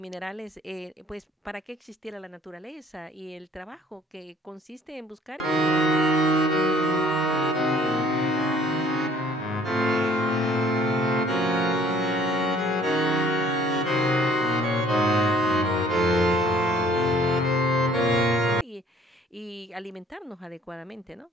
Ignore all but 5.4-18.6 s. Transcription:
5.43 D#3 D#4 F#4 A#4
6.49 F#3 D#4 F#4 A#4
6.75 F3
7.02 D#3
7.27 C#3
7.53 C3 C4 D#4 F#4
7.80 A#2
8.06 C3
8.32 C#3
8.59 D#3
8.84 C#3
9.11 C3
9.37 G#2
9.64 A2 A3 C4 F4
10.17 A#2
10.73 C3
11.27 F3 C#4 F#4 A#4
11.80 F#3
12.57 G#4
12.82 D#3 C#4 F#4 A#4
13.35 C#3
13.85 C3 D#4 F#4 C5
14.37 A#2
14.63 C#5
14.87 G#2 D#4 F#4 C5
15.39 F#2
15.64 A#4
15.89 F2 F4 A4 C5
16.40 A2
16.92 C3
17.43 C5
17.93 A#2 F4 A#4 C#5
18.44 G#2

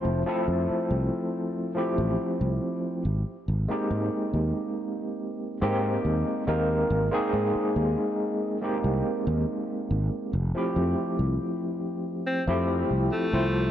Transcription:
Already playing: F3 A3 C4 E4 C5
0.05 F1
0.26 F3 A3 C4 E4 A4
0.48 F2
0.70 muted fretless electric bass stroke
0.91 C2
1.75 F3 A3 C4 E4 G4
1.98 A1
2.41 C2
3.05 G#1
3.48 G#1
3.68 G#3 A#3 C4 D#4 G4
3.91 G#2
4.34 D#2
5.61 G#2 G#3 A#3 C4 D#4 G4
6.05 D#2
6.47 D#2 G#3 A#3 C4 D#4 A#4
6.90 G#1
7.11 G#3 A#3 C4 D#4 G#4
7.33 G#2
7.55 muted fretless electric bass stroke
7.76 D#2
8.61 G#3 A#3 C4 D#4 G4
8.84 C2
9.27 D#2
9.90 G#1
10.33 F1
10.54 F3 A3 C4 E4 G4
10.76 F2
11.19 C2
12.26 C4
12.47 F2 F3 A3 C4 E4 G4
12.90 C2
13.12 A3
13.33 C2 F3 A3 C4 E4 C5

